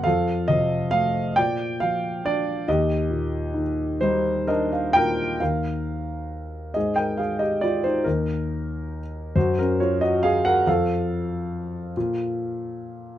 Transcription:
grand piano
0.04 F2 A4 F5
0.48 C3 D#5
0.91 A3 F5
1.36 A#2 D5 G5
1.80 F3 F5
2.25 D4 D5
2.68 D#2 G4 D#5
3.10 A#2
3.54 D#3
4.01 G3 D#4 C5
4.47 D4 A#4 D#5
4.72 F5
4.93 A#2 A#4 G5
5.40 D#2 A#4 F5
6.74 G#2 G#4 D#5
6.96 A#4 G5
7.17 G#4 F5
7.39 G4 D#5
7.61 F4 D5
7.84 D#4 C5
8.04 D#2 D#4 A#4
9.35 F#2 F#4 C5
9.59 C#4 A#4
9.80 F4 C#5
10.01 F#4 D#5
10.23 G#4 F5
10.45 A#4 F#5
10.67 F2 A4 F5
11.97 A#2

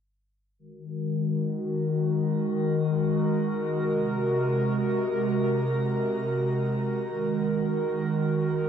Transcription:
analog synth pad
0.59 D#3 G#3 F#4 A#4
3.81 C3
7.03 D#3 G#3 F#4 A#4

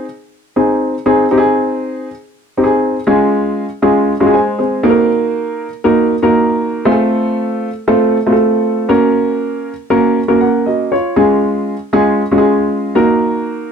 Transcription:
grand piano
0.56 C4 D#4 G#4
1.06 C4 D#4 G#4
1.31 C4 D#4 G4
1.38 G#4
2.57 C4 D#4 G4
2.64 G#4
3.07 G#3 C#4 F4 G#4
3.82 G#3 C#4 F4 G#4
4.20 G#3 C#4 F4 F#4
4.26 G#4
4.34 C5 G#5
4.59 C4 G#4
4.83 A#3 D#4 F#4 A4
4.90 A#4
5.84 A#3 D#4 F#4 A#4
6.22 A#3 D#4 F#4 A#4
6.85 A3 C4 F4 G#4
6.92 A4
7.88 A3 C4 F4 A4
8.26 A3 C4 F4 F#4
8.32 A4
8.89 A#3 C#4 F#4 A#4
9.90 A#3 C#4 F#4 A#4
10.28 A#3 C#4 F#4 A#4
10.41 A#4 F#5
10.66 F#4 D#5
10.92 F4 C#5
11.16 G#3 C#4 F4 G#4
11.93 G#3 C#4 F4 G#4
12.31 G#3 C#4 F4 F#4
12.38 G#4
12.95 A#3 D#4 F#4 A#4

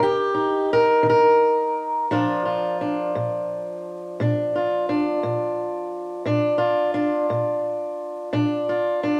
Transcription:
steel-string acoustic guitar
Already playing: D#4
0.00 D#3 G4
0.34 D#4
0.73 A#4
1.03 D#3
1.10 A#4
2.11 A#2 F3 D4 F4
2.45 F4
2.81 D4
3.15 A#2
4.20 A#2 D4
4.55 F4
4.89 D4
5.23 A#2
6.26 A#2 D4
6.58 F4
6.94 D4
7.30 A#2
8.33 A#2 D4
8.69 F4
9.03 D4

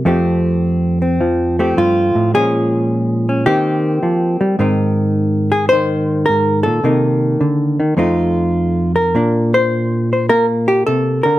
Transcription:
hollow-body jazz guitar
0.05 F2 F3 A3 C4 G4
1.02 C4
1.21 F3
1.59 A3 C4 G4
1.77 G2 F4
2.15 A2
2.34 A#2 F3 G#3 C#4 G#4
3.29 C#4
3.46 D#3 A#3 C4 G4
4.03 F3
4.41 G3
4.59 G#2 D#3 C4 D#4
5.52 G#4
5.69 D#3 C5
6.26 G#2 A#4
6.63 A#2 A4
6.84 C3 D#3 A#3 D#4
7.41 D3
7.80 D#3
7.97 F2 A3 C4 D#4 F4
8.96 A#4
9.15 A#2 A#3 D4
9.54 C5
10.13 C5
10.29 A#3 A#4
10.68 G4
10.87 C3 A4
11.23 D3 A#4

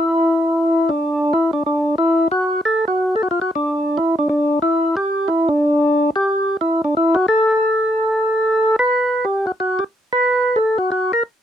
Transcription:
tonewheel organ
Already playing: E4
0.89 D4
1.33 E4
1.53 D4
1.66 D4
1.98 E4
2.32 F#4
2.65 A4
2.88 F#4
3.16 A4
3.23 F#4
3.31 F4
3.42 F#4
3.55 D4
3.97 E4
4.19 D4
4.29 D4
4.62 E4
4.97 G4
5.28 E4
5.49 D4
6.16 G4
6.61 E4
6.84 D4
6.97 E4
7.15 F#4
7.28 A4
8.79 B4
9.25 G4
9.47 F#4
9.60 F#4
9.79 G4
10.13 B4
10.56 A4
10.78 F#4
10.92 F#4
11.13 A#4

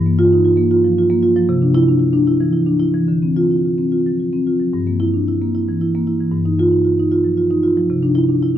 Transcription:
marimba
Already playing: G2
0.06 A#3
0.19 F4
0.33 D#4
0.45 F4
0.57 A#3
0.71 F4
0.84 F3
0.98 F4
1.10 A#3
1.23 F4
1.36 F3
1.49 C3
1.62 D4
1.75 E4
1.89 D4
1.99 E4
2.13 D4
2.27 E4
2.40 E3
2.53 E4
2.66 D4
2.80 E4
2.94 E3
3.08 D3
3.22 C4
3.36 F4
3.51 E4
3.65 F4
3.78 C4
3.92 F4
4.06 F3
4.20 F4
4.33 C4
4.47 F4
4.60 F3
4.73 G2
4.87 A#3
5.00 E4
5.14 D4
5.28 E4
5.42 A#3
5.55 E4
5.69 E3
5.81 E4
5.95 A#3
6.07 E4
6.20 E3
6.32 G2
6.45 D#4
6.59 F4
6.72 D#4
6.85 F4
6.99 D#4
7.12 F4
7.24 F3
7.37 F4
7.51 D#4
7.63 F4
7.77 F3
7.90 C3
8.03 D4
8.15 E4
8.28 D4
8.43 E4

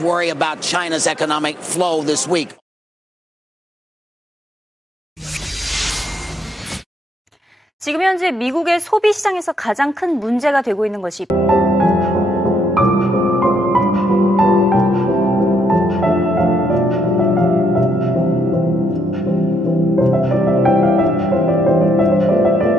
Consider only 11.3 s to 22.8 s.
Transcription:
upright piano
Already playing: E2 G3 C4 G4 E5
11.49 G3 C4 G4 A5
11.80 F2 G#5
12.15 G#3 C4 F4
12.45 G#3 C4 F4
12.77 C2 D6
13.13 G#3 C4 F4
13.42 G#3 C4 F4 C6
13.75 G2 B5
14.09 G3 B3 F4
14.39 G3 B3 F4 A5
14.72 C2 G5
15.07 G3 C4 E4
15.39 G3 C4 E4
15.70 F2 A5
16.03 F3 A3 D4 E5
16.37 F3 A3 D4 F5
16.70 B2 D5
17.03 F3 G3 D4
17.19 E5
17.37 F3 G3 D4 F5
17.75 C3 E5
18.15 E3 G3 C4
18.52 E3 G3 C4
18.90 G2
19.26 E3 G3 C4
19.65 E3 G3 C4
19.98 C3 C5
20.13 E5
20.31 E3 G3 C4 D5
20.47 E5
20.65 E3 G3 C4 G5
20.83 F5
20.98 G2 E5
21.32 E3 G3 C4 C5
21.48 D5
21.66 E3 G3 C4 C5
21.81 D5
21.99 G2 E5
22.12 C5
22.29 A3 B3 F4 D5
22.45 E5
22.60 A3 B3 F4 D5

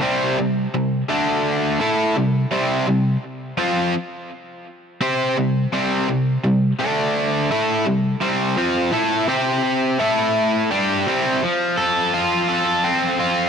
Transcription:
overdriven electric guitar
0.01 C3 G3 C4
0.39 C3 G3
0.74 C3 G3
1.09 D3 A3 D4
1.81 A3 E4 A4
2.17 C3 G3
2.51 C3 G3 C4
2.88 C3 G3
3.58 F3 C4 F4
5.01 C4 G4 C5
5.37 C3 G3
5.73 C3 G3 C4
6.09 C3 G3
6.44 C3 G3
6.79 D3 A3 D4
7.51 A3 E4 A4
7.86 C3 G3
8.21 C3 G3 C4
8.57 F3 C4 F4
8.92 A3 E4 A4
9.28 C4 G4 C5
9.99 A3 E4 A4
10.71 G3 D4 G4
11.07 C3 G3 C4
11.43 F3
11.77 A4
12.14 F4
12.48 A4
12.84 C4
13.20 F4

